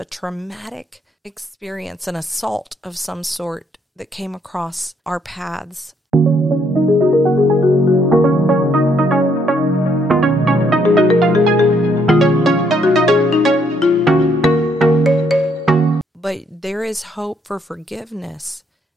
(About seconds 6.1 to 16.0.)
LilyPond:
<<
  \new Staff \with { instrumentName = "Synth pluck" } { \time 4/4 \key ees \minor \tempo 4 = 121 r16 <des' des''>16 r16 <des' des''>16 r16 <ees' ees''>16 r16 <ees' ees''>16 r16 <ges' ges''>16 r16 <aes' aes''>16 r4 | r16 <des' des''>16 r16 <des' des''>16 r16 <ees' ees''>16 r16 <ees' ees''>16 <des' des''>16 r8 <des' des''>16 r4 | r16 <des' des''>16 r16 <des' des''>16 r16 <ees' ees''>16 r16 <ees' ees''>16 r16 <f' f''>16 r16 <aes' aes''>16 r4 | r16 <des' des''>16 r16 <des' des''>16 r16 <ees' ees''>16 r16 <ees' ees''>16 <des' des''>16 r8 <des' des''>16 r4 |
r1 | }
  \new Staff \with { instrumentName = "Marimba" } { \time 4/4 \key ees \minor r4. aes'16 ges'16 bes'8 aes'8 ges'8 ges'8 | bes'2. r4 | r4. aes'16 ges'16 bes'8 aes'8 aes'4 | f'4. ges'8 aes'8 ees'4 f'8 |
ges'8. bes'8. bes'8 des''8 des''4. | }
  \new Staff \with { instrumentName = "Synth pluck" } { \time 4/4 \key ees \minor <ees bes des' ges'>1 | <ees bes des' ges'>1 | <ees aes ces' f'>1 | <ees aes ces' aes'>1 |
<ees bes des' ges'>8 r16 <ees bes des' ges'>8 r16 <ees bes des' ges'>4 r8. <ees bes des' ges'>8 r16 | }
  \new Staff \with { instrumentName = "Analog synth pad" } { \clef bass \time 4/4 \key ees \minor << { ees'1~ | ees'1~ | ees'1 | f'1 |
r1 | } \\ { <des ges bes>1~ | <des ges bes>1 | <ces f aes>1~ | <ces f aes>1 |
r1 | } >> }
>>